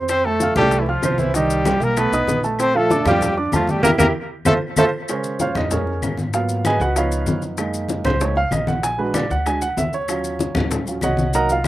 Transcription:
Already playing: F2 C4 C5 C6
0.08 C4 C5, high bongo, high conga, claves, maracas
0.25 A3 A4 A5, high conga
0.40 F4 F5 F6, high bongo, high conga, maracas
0.55 C2 G3 A3 G4 A4 A5, high bongo, high conga, low conga, claves, maracas
0.71 high bongo, high conga, maracas
0.79 E3 E4
0.86 F3 F4 F5 F6, high bongo, high conga
1.02 C2 C4 C5 C6, high bongo, low bongo, high conga, claves, maracas
1.18 E3 E4, high bongo, high conga, maracas
1.34 D#3 G3 D#4 G4 D#5, high bongo, high conga, maracas
1.50 high conga, maracas
1.65 G3 G4 G5, high bongo, high conga, claves, maracas
1.80 B1 A#3 A#4, high bongo, high conga, maracas
1.97 A3 B3 A4 B4 A5, high bongo, high conga, claves, maracas
2.12 B1 D#4 D#5 D#6, high bongo, high conga, maracas
2.27 A#1, high bongo, low bongo, high conga, maracas
2.43 A3 A4 A5, high bongo, high conga, maracas
2.59 C4 C5, high bongo, high conga, claves, maracas
2.75 F3 A3 F4 A4 F5, high conga
2.90 D4 D5 D6, high bongo, high conga, maracas
3.05 F2 F3 G3 F4 G4 F5, high bongo, high conga, low conga, claves, maracas
3.21 high bongo, high conga, low conga, maracas
3.37 D4 D5 D6, high bongo, high conga
3.52 E2 F3 A3 F4 A4 A5, high bongo, low bongo, high conga, claves, maracas
3.67 G3 G4, high bongo, high conga, maracas
3.83 E2 A#3 E4 G4 A#4, low bongo, high conga, claves, maracas
3.98 E2 A#3 E4 G4 A#4, low bongo, high conga, claves, maracas
4.45 F2 A3 F4 A4 C5, low bongo, high conga, claves, maracas
4.76 F2 A3 F4 A4 C5, low bongo, high conga, claves, maracas
5.08 C#3 G#3 C#4 G#4 A#4 C5 C#5, high bongo, high conga, claves, maracas
5.24 high conga, maracas
5.39 F4 C5 C#5 F5, high bongo, high conga, maracas
5.55 F2 D#4 D#5, high bongo, high conga, low conga, claves, maracas
5.71 C#4 G#4 A#4 C#5, high bongo, high conga, low conga, maracas
5.87 high bongo, high conga
6.02 G#2, high bongo, low bongo, high conga, claves, maracas
6.17 high bongo, high conga, maracas
6.33 F#3 A#3 B3 F4 F5, high bongo, high conga, maracas
6.49 high conga, maracas
6.65 G#4 B4 D#5 G#5, high bongo, high conga, claves, maracas
6.80 C#2 F#4 B4 D#5 F#5, high bongo, high conga, maracas
6.96 F3 B3 D#4 F4 B4 C#5 F5, high bongo, high conga, claves, maracas
7.11 high bongo, high conga, maracas
7.26 F#2, high bongo, low bongo, high conga, maracas
7.42 high bongo, high conga, maracas
7.57 G#3 A#3 D#4, high bongo, high conga, claves, maracas
7.73 high conga, maracas
7.88 high bongo, high conga, maracas
8.04 C#2 C5, high conga, low conga, claves, maracas
8.20 G#3 A#3 D#4 C#5, high bongo, high conga, maracas
8.36 F5, high bongo, high conga
8.51 A#1 D#5, high bongo, low bongo, high conga, claves, maracas
8.67 F#5, high bongo, high conga, maracas
8.83 G#5, high bongo, high conga, maracas
8.98 G#3 D4 F#4 B4, high conga
9.14 D5, high bongo, high conga, claves, maracas
9.30 D2 F#5, high bongo, high conga, maracas
9.46 G#3 D4 F#4 G#5, high bongo, high conga, claves, maracas
9.62 F#5, high bongo, high conga, maracas
9.77 D#2 E5, high bongo, low bongo, high conga, maracas
9.93 C#5, high bongo, high conga, maracas
10.08 F#3 C#4 F4, high bongo, high conga, claves, maracas
10.24 high conga, maracas
10.39 high bongo, high conga, maracas
10.55 D#2, high bongo, high conga, low conga, claves, maracas
10.71 high bongo, high conga, low conga, maracas
10.86 F#3 C#4 F4, high bongo, high conga, maracas
11.01 C2 F#4 C#5 D#5 F#5, high bongo, low bongo, high conga, claves, maracas
11.17 high bongo, high conga, maracas
11.33 F#3 A#3 D#4 A#4 D#5 F#5 A#5, high bongo, high conga, maracas
11.49 F4 F5, high conga, maracas

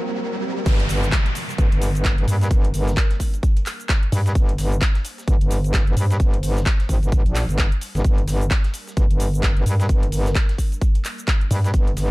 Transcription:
Already playing: G3 A#3 C4 A#4, riser
0.66 G1 G3 A#3 D4 A#4, kick, closed hi-hat, crash, downlifter, shaker
0.80 closed hi-hat
0.89 G1, snare, closed hi-hat, open hi-hat, shaker
1.03 closed hi-hat, shaker
1.12 kick, snare, clap, closed hi-hat, shaker
1.26 snare, closed hi-hat
1.35 closed hi-hat, open hi-hat, shaker
1.49 snare, closed hi-hat, shaker
1.58 G1, kick, closed hi-hat, shaker
1.72 G1, closed hi-hat
1.82 closed hi-hat, open hi-hat, shaker
1.95 closed hi-hat, shaker
2.05 kick, snare, clap, closed hi-hat, shaker
2.18 G1, closed hi-hat
2.28 G2, closed hi-hat, open hi-hat, shaker
2.41 snare, closed hi-hat, shaker
2.51 G1, kick, closed hi-hat, shaker
2.64 closed hi-hat
2.74 G1, closed hi-hat, open hi-hat, shaker
2.87 snare, closed hi-hat, shaker
2.97 kick, snare, clap, closed hi-hat, shaker
3.11 snare, closed hi-hat
3.20 kick, closed hi-hat, open hi-hat, shaker
3.34 closed hi-hat, shaker
3.43 kick, closed hi-hat, shaker
3.57 closed hi-hat
3.66 clap, closed hi-hat, open hi-hat, shaker
3.80 closed hi-hat, shaker
3.89 kick, snare, clap, closed hi-hat, shaker
4.03 closed hi-hat
4.12 G2, closed hi-hat, open hi-hat, shaker
4.26 snare, closed hi-hat, shaker
4.35 G1 C5, kick, closed hi-hat, shaker
4.49 closed hi-hat
4.58 G1, snare, closed hi-hat, open hi-hat, shaker
4.72 closed hi-hat, shaker
4.81 kick, snare, clap, closed hi-hat, shaker
4.95 snare, closed hi-hat
5.05 closed hi-hat, open hi-hat, shaker
5.18 snare, closed hi-hat, shaker
5.28 G1, kick, closed hi-hat, shaker
5.41 G1, closed hi-hat
5.51 closed hi-hat, open hi-hat, shaker
5.64 closed hi-hat, shaker
5.74 kick, snare, clap, closed hi-hat, shaker
5.87 G1, closed hi-hat
5.97 G2, closed hi-hat, open hi-hat, shaker
6.10 snare, closed hi-hat, shaker
6.20 G1, kick, closed hi-hat, shaker
6.34 closed hi-hat
6.43 G1, closed hi-hat, open hi-hat, shaker
6.57 snare, closed hi-hat, shaker
6.66 kick, snare, clap, closed hi-hat, shaker
6.80 snare, closed hi-hat
6.89 G#1, kick, closed hi-hat, open hi-hat, shaker
7.03 G1, closed hi-hat, shaker
7.12 kick, closed hi-hat, shaker
7.26 A#1, closed hi-hat
7.35 snare, clap, closed hi-hat, open hi-hat, shaker
7.49 G1, closed hi-hat, shaker
7.58 kick, snare, clap, closed hi-hat, shaker
7.72 closed hi-hat
7.81 closed hi-hat, open hi-hat, shaker
7.95 G1, snare, closed hi-hat, shaker
8.04 G1 A#4, kick, closed hi-hat, shaker
8.18 closed hi-hat
8.27 G1, snare, closed hi-hat, open hi-hat, shaker
8.41 closed hi-hat, shaker
8.51 kick, snare, clap, closed hi-hat, shaker
8.64 snare, closed hi-hat
8.74 closed hi-hat, open hi-hat, shaker
8.87 snare, closed hi-hat, shaker
8.97 G1, kick, closed hi-hat, shaker
9.11 G1, closed hi-hat
9.20 closed hi-hat, open hi-hat, shaker
9.34 closed hi-hat, shaker
9.43 kick, snare, clap, closed hi-hat, shaker
9.57 G1, closed hi-hat
9.66 G2, closed hi-hat, open hi-hat, shaker
9.80 snare, closed hi-hat, shaker
9.89 G1, kick, closed hi-hat, shaker
10.03 closed hi-hat
10.12 G1, closed hi-hat, open hi-hat, shaker
10.26 snare, closed hi-hat, shaker
10.35 kick, snare, clap, closed hi-hat, shaker
10.49 snare, closed hi-hat
10.58 kick, closed hi-hat, open hi-hat, shaker
10.72 closed hi-hat, shaker
10.81 kick, closed hi-hat, shaker
10.95 closed hi-hat
11.05 clap, closed hi-hat, open hi-hat, shaker
11.18 closed hi-hat, shaker
11.28 kick, snare, clap, closed hi-hat, shaker
11.41 closed hi-hat
11.51 G2, closed hi-hat, open hi-hat, shaker
11.64 snare, closed hi-hat, shaker
11.74 G1, kick, closed hi-hat, shaker
11.87 closed hi-hat
11.97 G1, snare, closed hi-hat, open hi-hat, shaker

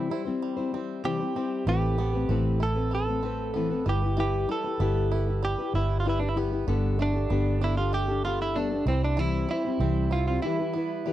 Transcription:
Already playing: E3 G3 C4 E4 C5
0.10 G3 C4 E4 C5
0.25 G3 C4 E4 C5
0.42 G3
0.57 G3 C4 E4 C5
0.73 G3 C4 E4 C5
1.04 C3 E3 G3 C4 E4 G4 C5
1.20 G3 C4 E4 C5
1.35 G3 C4 E4 C5
1.66 A1 A2 E3 A3 C4 G4 A4 B4
1.98 A3 B3 C4 A4 B4
2.13 A3 C4 A4 B4
2.29 A1 A2 E3 A3 C4 A4 B4
2.60 A3 C4 E4 A4 B4
2.75 A3 C4 A4 B4
2.91 B3 A4
3.07 A3 C4 A4 B4
3.22 A3 C4 A4 B4
3.54 A2 E3 A3 B3 C4 A4 B4
3.70 A3 C4 A4 B4
3.86 G1 E3 G3 E4 G4 B4
4.02 E4 G4 B4
4.17 E3 G3 E4 G4 B4
4.49 G3 E4 G4 A4 B4
4.64 E4 G4 B4
4.80 G1 G3 B3 E4 G4 B4
5.12 G3 E4 G4 B4
5.27 E4 G4 B4
5.43 G3 G4
5.58 E4 G4 B4
5.73 G1 G3 B3 E4 G4 B4
6.00 F4
6.05 G3 E4 G4 B4
6.20 D4 G4 B4
6.24 E4
6.29 E4
6.35 G3 B3 E4 G4 B4
6.52 E4 G4 B4
6.67 G1 D3 G3 B3 D4 G4 A4
6.98 A3 B3 D4 G4 A4
7.02 D4
7.14 D4 G4 A4
7.30 G1 G3 B3 D4 G4 A4
7.61 B3 D4 E4 G4 A4
7.77 D4 F4 G4 A4
7.93 A3 G4
8.08 D4 G4 A4
8.24 B3 D4 F4 G4 A4
8.42 E4
8.56 G3 A3 B3 D4 G4 A4
8.71 D4 G4 A4
8.86 C2 E3 G3 C4 E4 C5
9.04 D4
9.17 C3 E3 G3 C4 E4 C5
9.49 G3 C4 E4
9.53 C5
9.65 G3 C4 E4 C5
9.80 C2 C3 E3 G3 C4 E4 C5
10.11 G3 C4 E4 F4
10.15 C5
10.27 G3 C4 E4 F4 C5
10.42 E3 G3 E4 G4
10.47 B4
10.59 E4 G4 B4
10.73 G3 B3 E4 G4
10.78 B4
11.05 E3 G3 E4 G4 B4

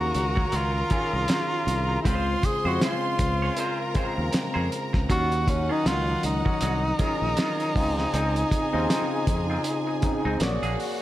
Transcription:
Already playing: D#2 D#3 C#4 F4 F#4 G#4 A#4 F5 A#5
0.14 C#2, muted clean electric guitar stroke, closed hi-hat
0.36 F#3 C#4 F#4, kick
0.52 C#2 F#3 C#4 F4 F#4, closed hi-hat
0.74 muted clean electric guitar stroke
0.90 D#3 F#3 C#4 F4 G#4, kick, closed hi-hat
1.13 C2, muted clean electric guitar stroke
1.28 F#3 C#4 F4, snare, closed hi-hat
1.66 C2, muted clean electric guitar stroke, closed hi-hat
1.89 muted clean electric guitar stroke
2.02 C#2 C#3 G#3 C#4 E4 G#4, kick, closed hi-hat
2.06 C4 F4 C5 C6
2.43 G#4, muted clean electric guitar stroke, kick, closed hi-hat
2.64 F2 C#3 G#3 C4 C#4 F4 F#4 G#4 C5
2.81 C#4 F4 G#4 C5, snare, closed hi-hat
3.19 C#2, muted clean electric guitar stroke, kick, closed hi-hat
3.42 C#4 G#4 C#5
3.57 C#4 G#4 A#4 C5 A#5, closed hi-hat
3.80 muted clean electric guitar stroke
3.94 C#3 G#3 C4 C#4 F4 G#4 C5, muted fingered electric bass stroke, kick, closed hi-hat
4.17 D#2, muted clean electric guitar stroke
4.32 muted clean electric guitar stroke, muted fingered electric bass stroke, snare, closed hi-hat
4.54 F2 C#4 G#4 C5
4.70 muted clean electric guitar stroke, closed hi-hat
4.93 C#2, muted clean electric guitar stroke, kick, snare
5.09 D#2 D#3 F#3 C#4 D#4 F4 F#4 F#5, kick, closed hi-hat
5.32 closed hi-hat
5.47 C#4, muted clean electric guitar stroke, kick, closed hi-hat
5.69 D#3 F#3 C#4 D#4 F4
5.85 C#2 F#3 C#4 F4, snare, closed hi-hat
6.23 C#2 D#4, muted clean electric guitar stroke, closed hi-hat
6.45 F#3 C#4 F#4, kick
6.61 C2 F#3 C#4 F#4, closed hi-hat
6.83 muted clean electric guitar stroke
6.98 D#3 F#3 C#4 F4 G#4 A#4 A#5, kick, closed hi-hat
7.21 A#1, muted clean electric guitar stroke
7.37 F#3 C#4 F4, snare, closed hi-hat
7.60 closed hi-hat
7.74 C#2 C#3 C4 D#4 F4 G#4 G#5, muted clean electric guitar stroke, kick, open hi-hat
7.97 muted clean electric guitar stroke, snare
8.13 C#2 F3 C4 D#4, closed hi-hat
8.36 closed hi-hat
8.51 muted clean electric guitar stroke, kick, closed hi-hat
8.72 D#2 C#3 F3 C4 D#4 F4
8.89 F3 C4 D#4, snare, closed hi-hat
9.27 F2, muted clean electric guitar stroke, kick, closed hi-hat
9.50 F3 C4 F4
9.64 muted clean electric guitar stroke, closed hi-hat
9.87 muted clean electric guitar stroke
10.02 C#3 C4 D#4 G#4, muted fingered electric bass stroke, kick, closed hi-hat
10.25 C#2 F3 C4 D#4
10.40 A#1 A#3 F#4 G#4 C#5 D5 F#5, muted clean electric guitar stroke, snare, closed hi-hat
10.62 A#1 A#3 D4 G#4, closed hi-hat
10.79 muted clean electric guitar stroke, open hi-hat

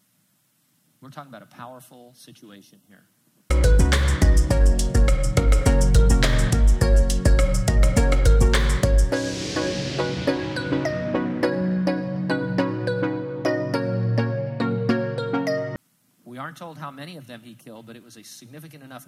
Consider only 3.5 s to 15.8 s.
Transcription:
Already playing: B1 A#2 C#3 F#3 C#4 D#4 F#4 B4
3.50 cross-stick, shaker
3.64 B4, kick, closed hi-hat, high bongo, shaker
3.79 C#2 C#4 D#4 F#4 B4, shaker
3.93 cross-stick, clap, high bongo, shaker
4.08 shaker
4.21 B1 C#4 D#4 F#4 B4 D#5, kick, closed hi-hat, low bongo, shaker
4.37 shaker
4.50 F#1 F#3 A#3 C#4 F#4 A#4 C#5, kick, shaker
4.66 shaker
4.79 closed hi-hat, shaker
4.94 E1 A#3 C#4 F#4 A#4 C#5, kick, shaker
5.08 cross-stick, shaker
5.24 shaker
5.37 F#1 A#3 C#4 F#4 A#4, kick, cross-stick, closed hi-hat, low bongo, shaker
5.52 cross-stick, high bongo, shaker
5.66 F#1 A#3 C#4 F#4 A#4 C#5, high bongo, shaker
5.81 shaker
5.95 A#4, kick, closed hi-hat, high bongo, shaker
6.10 E1 A#3 C#4 F#4 A#4, shaker
6.23 D#5, cross-stick, clap, high bongo, shaker
6.39 shaker
6.52 F#1 A#3 C#4 F#4 A#4, kick, closed hi-hat, low bongo, shaker
6.68 shaker
6.81 F#1 A#3 C#4 F#4 G#4 A#4 C#5, kick, shaker
6.97 shaker
7.10 closed hi-hat, shaker
7.25 E1 A#3 C#4 F#4 A#4 C#5, kick, shaker
7.39 cross-stick, shaker
7.54 shaker
7.68 F#1 A#3 C#4 F#4 A#4 D#5, kick, closed hi-hat, low bongo, shaker
7.83 cross-stick, high bongo, shaker
7.96 F#1 A#3 C#4 F#4 A#4 C#5, high bongo, shaker
8.12 cross-stick, shaker
8.25 A#4, kick, closed hi-hat, high bongo, shaker
8.41 G#1 A#3 C#4 F#4 A#4, shaker
8.54 cross-stick, clap, high bongo, shaker
8.69 shaker
8.83 F#1 A#3 C#4 F#4 A#4 C#5, kick, closed hi-hat, low bongo, shaker
8.99 shaker
9.12 C#3 F#3 B3 C#4 D#4 F#4 B4 C#5, downlifter
9.56 C#4 D#4 F#4 B4 C#5
9.98 C#4 D#4 F#4 B4
10.27 C#4 D#4 F#4 B4 C#5
10.56 B4
10.71 C#4 D#4 F#4 B4
10.85 D#5
11.14 C#4 D#4 F#4 B4
11.43 A#2 C#4 D#4 F#4 B4 C#5
11.87 C#4 D#4 F#4 B4 C#5
12.29 C#4 D#4 F#4 B4
12.58 C#4 D#4 F#4 B4 C#5
12.87 B4
13.02 C#4 D#4 F#4 B4
13.45 C#4 D#4 F#4 B4 D#5
13.73 A#3 C#4 F#4 A#4 C#5
14.18 A#3 C#4 F#4 A#4 C#5
14.60 A#3 C#4 F#4 A#4
14.89 A#3 C#4 F#4 A#4 C#5
15.18 A#4
15.33 A#3 C#4 F#4 A#4
15.47 D#5

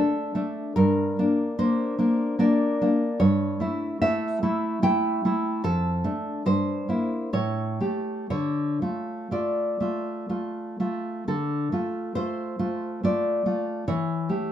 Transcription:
Already playing: A3 D4 A4
0.35 A3 D4
0.76 G2 A#4
1.19 A#3 D4
1.59 A#3 D4 C5
1.99 A#3 D4
2.39 A#3 D4 D5
2.82 A#3 D4
3.20 G2 C#5
3.60 A3 E4
4.02 A3 E4 E5
4.43 A3 E4
4.82 A3 E4 G5
5.25 A3 E4
5.64 F2 A4
6.04 A3 D4
6.46 G2 C5
6.89 A#3 E4
7.33 A2 C#5
7.80 A3 G4
8.30 D3 C#5
8.82 A3 F4
9.31 A3 F4 D5
9.80 A3 F4
10.29 A3 F4
10.80 A3 F4
11.28 D3 A4
11.72 A3 F4
12.15 A3 F4 C5
12.59 A3 F4
13.04 A3 F4 D5
13.46 A3 F4
13.88 E3 C#5
14.29 A3 G4

